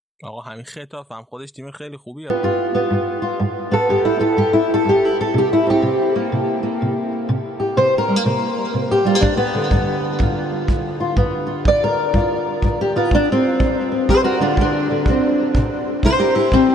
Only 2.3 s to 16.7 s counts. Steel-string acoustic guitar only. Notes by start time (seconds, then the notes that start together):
Already playing: G2 F4 G4
2.30 B3
2.43 G2 F4
2.75 B3
2.90 G2
3.22 F4
3.40 G2
3.71 B3 A4
3.89 G2 G4
4.05 E4
4.20 B3 A4
4.37 G2 G4
4.53 E4
4.74 A4
4.85 G2
4.89 G4
5.05 E4
5.21 A4
5.34 C3
5.38 G4
5.53 E4
5.67 C4 G4
5.82 C3
6.16 A#3
6.32 C3
6.63 A#3
6.82 C3
7.29 C3
7.60 G4
7.77 C3 C5
7.98 A#4
8.08 G3
8.16 A#3
8.25 C3 A#3
8.74 C3
8.91 G4
9.05 G3 F4
9.15 A#3
9.21 G2 D4
9.37 B3
9.55 D3
9.71 G2
10.21 G2 F4
10.68 G2
11.00 F4
11.16 G2 B3 F4
11.47 F4
11.65 G2 D5
11.84 A#4
12.13 G2 F4
12.64 G2
12.81 G4
12.96 B3 F4
13.12 D2 D4
13.32 C4
13.60 D2
13.92 C4
14.09 D2 A4 C5
14.24 F#4 A#4
14.40 D3 D4 F4
14.57 D2 D4
14.91 D3
15.08 C3 C4
15.57 C3
16.05 C3 E4 C5
16.19 G4 A#4
16.35 E4 G4
16.53 C3 C4